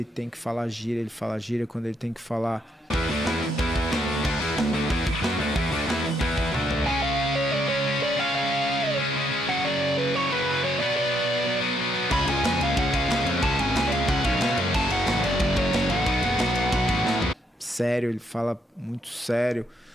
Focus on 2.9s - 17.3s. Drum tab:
CC |--------|x-------|--------|--------|
RD |--------|--------|--------|--------|
HH |oooooooo|-ooooooo|oooooo--|--------|
SD |--o---o-|--o---o-|--o-----|--------|
T1 |--------|--------|------o-|--------|
FT |--------|--------|-------o|--------|
BD |o---oo--|o---oo--|o---oo--|--------|

CC |--------|--------|--------|x-------|
RD |--------|--------|--------|-xxxxxxx|
HH |--------|--------|--------|--------|
SD |--------|--------|--------|--o---o-|
T1 |--------|--------|--------|--------|
FT |--------|--------|--------|--------|
BD |--------|--------|--------|o---oo--|

CC |--------|x-------|--------|
RD |xxxxxxxx|-xxxxxxx|xxxxxx--|
HH |--------|--------|--------|
SD |--o---o-|--o---o-|--o---o-|
T1 |--------|--------|--------|
FT |--------|--------|-------o|
BD |o---oo--|o---oo--|o---oo--|